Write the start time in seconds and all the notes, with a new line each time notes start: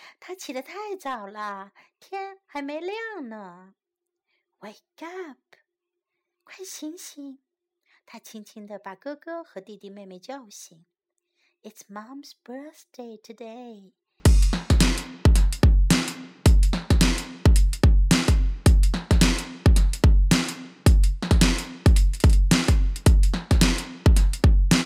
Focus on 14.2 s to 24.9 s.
14.25 kick, closed hi-hat, crash
14.42 closed hi-hat
14.53 snare
14.70 kick, snare, closed hi-hat
14.80 snare, closed hi-hat
14.98 closed hi-hat
15.25 kick
15.35 snare, closed hi-hat
15.53 closed hi-hat
15.63 kick
15.90 snare, closed hi-hat
16.08 closed hi-hat
16.46 kick, closed hi-hat
16.63 closed hi-hat
16.73 snare
16.90 kick, snare, closed hi-hat
17.01 snare, closed hi-hat
17.18 closed hi-hat
17.46 kick
17.56 closed hi-hat
17.73 closed hi-hat
17.83 kick
18.11 snare, closed hi-hat
18.28 kick, closed hi-hat
18.66 kick, closed hi-hat
18.83 closed hi-hat
18.94 snare
19.11 kick, snare, closed hi-hat
19.21 snare, closed hi-hat
19.38 closed hi-hat
19.66 kick
19.76 snare, closed hi-hat
19.93 closed hi-hat
20.04 kick
20.31 snare, closed hi-hat
20.49 closed hi-hat
20.86 kick, closed hi-hat
21.04 closed hi-hat
21.22 snare
21.31 kick, snare, closed hi-hat
21.41 snare, closed hi-hat
21.58 closed hi-hat
21.86 kick, closed hi-hat
21.96 closed hi-hat
22.13 closed hi-hat
22.20 closed hi-hat
22.24 kick, closed hi-hat
22.30 closed hi-hat
22.33 closed hi-hat
22.51 snare, closed hi-hat
22.68 kick, closed hi-hat
22.96 closed hi-hat
23.06 kick, closed hi-hat
23.23 closed hi-hat
23.34 snare
23.51 kick, snare, closed hi-hat
23.61 snare, closed hi-hat
23.78 closed hi-hat
24.06 kick
24.16 snare, closed hi-hat
24.33 closed hi-hat
24.44 kick
24.71 snare, closed hi-hat